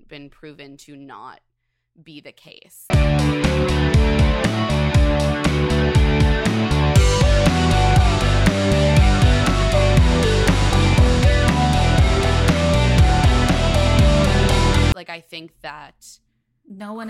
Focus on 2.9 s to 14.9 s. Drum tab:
CC |----------------|----------------|x-x-x-x-x-x-x-x-|x-x-x-x-x-x-x-x-|
HH |o-o-o-o-o-o-o-o-|o-o-o-o-o-o-o-o-|----------------|----------------|
SD |----o-------o---|----o-------o---|----o-------o---|----o-------oo--|
BD |o-------o-o-----|o-------o-o-----|o-o-----o-------|o-o-----o-------|

CC |x-x-x-x-x-x-x-x-|x-x-x-x-x-x-x-x-|
HH |----------------|----------------|
SD |----o-------oo--|----o-----------|
BD |o-o-----o-------|o-o-----o-------|